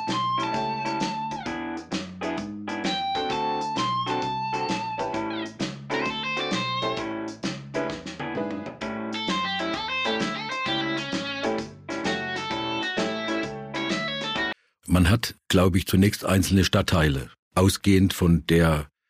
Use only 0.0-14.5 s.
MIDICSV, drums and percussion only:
0, 0, Header, 1, 2, 480
1, 0, Start_track
1, 0, Tempo, 460829
1, 1518, Time_signature, 4, 2, 24, 8
1, 15130, End_track
2, 0, Start_track
2, 0, Title_t, "Drums"
2, 83, Note_on_c, 9, 42, 79
2, 93, Note_on_c, 9, 38, 97
2, 187, Note_off_c, 9, 42, 0
2, 197, Note_off_c, 9, 38, 0
2, 413, Note_on_c, 9, 42, 60
2, 517, Note_off_c, 9, 42, 0
2, 563, Note_on_c, 9, 42, 77
2, 565, Note_on_c, 9, 36, 106
2, 573, Note_on_c, 9, 38, 28
2, 667, Note_off_c, 9, 42, 0
2, 669, Note_off_c, 9, 36, 0
2, 677, Note_off_c, 9, 38, 0
2, 891, Note_on_c, 9, 42, 65
2, 995, Note_off_c, 9, 42, 0
2, 1044, Note_on_c, 9, 42, 73
2, 1053, Note_on_c, 9, 38, 104
2, 1148, Note_off_c, 9, 42, 0
2, 1157, Note_off_c, 9, 38, 0
2, 1367, Note_on_c, 9, 36, 74
2, 1368, Note_on_c, 9, 42, 59
2, 1471, Note_off_c, 9, 36, 0
2, 1472, Note_off_c, 9, 42, 0
2, 1522, Note_on_c, 9, 36, 105
2, 1522, Note_on_c, 9, 42, 72
2, 1626, Note_off_c, 9, 36, 0
2, 1626, Note_off_c, 9, 42, 0
2, 1845, Note_on_c, 9, 42, 53
2, 1949, Note_off_c, 9, 42, 0
2, 1996, Note_on_c, 9, 42, 69
2, 2005, Note_on_c, 9, 38, 99
2, 2100, Note_off_c, 9, 42, 0
2, 2109, Note_off_c, 9, 38, 0
2, 2321, Note_on_c, 9, 42, 56
2, 2425, Note_off_c, 9, 42, 0
2, 2474, Note_on_c, 9, 42, 74
2, 2478, Note_on_c, 9, 36, 98
2, 2578, Note_off_c, 9, 42, 0
2, 2582, Note_off_c, 9, 36, 0
2, 2801, Note_on_c, 9, 42, 58
2, 2905, Note_off_c, 9, 42, 0
2, 2957, Note_on_c, 9, 42, 70
2, 2966, Note_on_c, 9, 38, 106
2, 3061, Note_off_c, 9, 42, 0
2, 3071, Note_off_c, 9, 38, 0
2, 3282, Note_on_c, 9, 36, 81
2, 3283, Note_on_c, 9, 42, 61
2, 3386, Note_off_c, 9, 36, 0
2, 3387, Note_off_c, 9, 42, 0
2, 3437, Note_on_c, 9, 36, 100
2, 3437, Note_on_c, 9, 42, 81
2, 3541, Note_off_c, 9, 36, 0
2, 3541, Note_off_c, 9, 42, 0
2, 3763, Note_on_c, 9, 42, 61
2, 3867, Note_off_c, 9, 42, 0
2, 3917, Note_on_c, 9, 42, 71
2, 3926, Note_on_c, 9, 38, 98
2, 4021, Note_off_c, 9, 42, 0
2, 4030, Note_off_c, 9, 38, 0
2, 4244, Note_on_c, 9, 42, 57
2, 4348, Note_off_c, 9, 42, 0
2, 4396, Note_on_c, 9, 42, 76
2, 4397, Note_on_c, 9, 36, 102
2, 4501, Note_off_c, 9, 36, 0
2, 4501, Note_off_c, 9, 42, 0
2, 4725, Note_on_c, 9, 42, 64
2, 4829, Note_off_c, 9, 42, 0
2, 4882, Note_on_c, 9, 42, 80
2, 4891, Note_on_c, 9, 38, 98
2, 4986, Note_off_c, 9, 42, 0
2, 4996, Note_off_c, 9, 38, 0
2, 5202, Note_on_c, 9, 36, 76
2, 5205, Note_on_c, 9, 42, 64
2, 5306, Note_off_c, 9, 36, 0
2, 5309, Note_off_c, 9, 42, 0
2, 5356, Note_on_c, 9, 36, 101
2, 5359, Note_on_c, 9, 42, 79
2, 5460, Note_off_c, 9, 36, 0
2, 5463, Note_off_c, 9, 42, 0
2, 5684, Note_on_c, 9, 42, 60
2, 5788, Note_off_c, 9, 42, 0
2, 5830, Note_on_c, 9, 42, 72
2, 5839, Note_on_c, 9, 38, 101
2, 5934, Note_off_c, 9, 42, 0
2, 5943, Note_off_c, 9, 38, 0
2, 6157, Note_on_c, 9, 42, 52
2, 6261, Note_off_c, 9, 42, 0
2, 6305, Note_on_c, 9, 42, 69
2, 6309, Note_on_c, 9, 36, 109
2, 6314, Note_on_c, 9, 38, 31
2, 6409, Note_off_c, 9, 42, 0
2, 6413, Note_off_c, 9, 36, 0
2, 6418, Note_off_c, 9, 38, 0
2, 6635, Note_on_c, 9, 42, 60
2, 6739, Note_off_c, 9, 42, 0
2, 6779, Note_on_c, 9, 42, 73
2, 6788, Note_on_c, 9, 38, 111
2, 6883, Note_off_c, 9, 42, 0
2, 6892, Note_off_c, 9, 38, 0
2, 7104, Note_on_c, 9, 42, 62
2, 7109, Note_on_c, 9, 36, 78
2, 7208, Note_off_c, 9, 42, 0
2, 7213, Note_off_c, 9, 36, 0
2, 7255, Note_on_c, 9, 42, 84
2, 7262, Note_on_c, 9, 36, 103
2, 7360, Note_off_c, 9, 42, 0
2, 7366, Note_off_c, 9, 36, 0
2, 7582, Note_on_c, 9, 42, 58
2, 7686, Note_off_c, 9, 42, 0
2, 7737, Note_on_c, 9, 42, 80
2, 7747, Note_on_c, 9, 38, 96
2, 7842, Note_off_c, 9, 42, 0
2, 7851, Note_off_c, 9, 38, 0
2, 8066, Note_on_c, 9, 42, 61
2, 8170, Note_off_c, 9, 42, 0
2, 8226, Note_on_c, 9, 36, 99
2, 8232, Note_on_c, 9, 38, 55
2, 8330, Note_off_c, 9, 36, 0
2, 8336, Note_off_c, 9, 38, 0
2, 8392, Note_on_c, 9, 38, 54
2, 8496, Note_off_c, 9, 38, 0
2, 8536, Note_on_c, 9, 48, 72
2, 8640, Note_off_c, 9, 48, 0
2, 8697, Note_on_c, 9, 47, 64
2, 8801, Note_off_c, 9, 47, 0
2, 8860, Note_on_c, 9, 45, 86
2, 8964, Note_off_c, 9, 45, 0
2, 9021, Note_on_c, 9, 43, 80
2, 9125, Note_off_c, 9, 43, 0
2, 9178, Note_on_c, 9, 42, 74
2, 9184, Note_on_c, 9, 36, 102
2, 9282, Note_off_c, 9, 42, 0
2, 9288, Note_off_c, 9, 36, 0
2, 9506, Note_on_c, 9, 42, 58
2, 9611, Note_off_c, 9, 42, 0
2, 9661, Note_on_c, 9, 42, 68
2, 9670, Note_on_c, 9, 38, 94
2, 9765, Note_off_c, 9, 42, 0
2, 9774, Note_off_c, 9, 38, 0
2, 9989, Note_on_c, 9, 42, 55
2, 10093, Note_off_c, 9, 42, 0
2, 10138, Note_on_c, 9, 42, 70
2, 10144, Note_on_c, 9, 36, 94
2, 10242, Note_off_c, 9, 42, 0
2, 10248, Note_off_c, 9, 36, 0
2, 10465, Note_on_c, 9, 42, 61
2, 10569, Note_off_c, 9, 42, 0
2, 10621, Note_on_c, 9, 42, 76
2, 10630, Note_on_c, 9, 38, 101
2, 10725, Note_off_c, 9, 42, 0
2, 10734, Note_off_c, 9, 38, 0
2, 10952, Note_on_c, 9, 42, 65
2, 11056, Note_off_c, 9, 42, 0
2, 11102, Note_on_c, 9, 42, 82
2, 11105, Note_on_c, 9, 36, 98
2, 11206, Note_off_c, 9, 42, 0
2, 11209, Note_off_c, 9, 36, 0
2, 11431, Note_on_c, 9, 42, 58
2, 11535, Note_off_c, 9, 42, 0
2, 11582, Note_on_c, 9, 42, 76
2, 11591, Note_on_c, 9, 38, 92
2, 11686, Note_off_c, 9, 42, 0
2, 11696, Note_off_c, 9, 38, 0
2, 11912, Note_on_c, 9, 42, 61
2, 12016, Note_off_c, 9, 42, 0
2, 12066, Note_on_c, 9, 36, 100
2, 12067, Note_on_c, 9, 42, 82
2, 12171, Note_off_c, 9, 36, 0
2, 12172, Note_off_c, 9, 42, 0
2, 12397, Note_on_c, 9, 42, 66
2, 12406, Note_on_c, 9, 38, 33
2, 12501, Note_off_c, 9, 42, 0
2, 12510, Note_off_c, 9, 38, 0
2, 12545, Note_on_c, 9, 42, 83
2, 12554, Note_on_c, 9, 38, 104
2, 12649, Note_off_c, 9, 42, 0
2, 12658, Note_off_c, 9, 38, 0
2, 12875, Note_on_c, 9, 42, 66
2, 12884, Note_on_c, 9, 38, 30
2, 12979, Note_off_c, 9, 42, 0
2, 12988, Note_off_c, 9, 38, 0
2, 13028, Note_on_c, 9, 36, 112
2, 13030, Note_on_c, 9, 42, 79
2, 13132, Note_off_c, 9, 36, 0
2, 13134, Note_off_c, 9, 42, 0
2, 13359, Note_on_c, 9, 42, 56
2, 13463, Note_off_c, 9, 42, 0
2, 13511, Note_on_c, 9, 42, 76
2, 13521, Note_on_c, 9, 38, 105
2, 13615, Note_off_c, 9, 42, 0
2, 13625, Note_off_c, 9, 38, 0
2, 13834, Note_on_c, 9, 42, 59
2, 13938, Note_off_c, 9, 42, 0
2, 13991, Note_on_c, 9, 42, 71
2, 13992, Note_on_c, 9, 36, 98
2, 14095, Note_off_c, 9, 42, 0
2, 14096, Note_off_c, 9, 36, 0
2, 14318, Note_on_c, 9, 42, 60
2, 14423, Note_off_c, 9, 42, 0
2, 14472, Note_on_c, 9, 42, 76
2, 14482, Note_on_c, 9, 38, 101
2, 14576, Note_off_c, 9, 42, 0
2, 14586, Note_off_c, 9, 38, 0
2, 14801, Note_on_c, 9, 42, 59
2, 14811, Note_on_c, 9, 38, 32
2, 14906, Note_off_c, 9, 42, 0
2, 14915, Note_off_c, 9, 38, 0
2, 14953, Note_on_c, 9, 42, 75
2, 14955, Note_on_c, 9, 36, 105
2, 15057, Note_off_c, 9, 42, 0
2, 15059, Note_off_c, 9, 36, 0
2, 15130, End_track
0, 0, End_of_file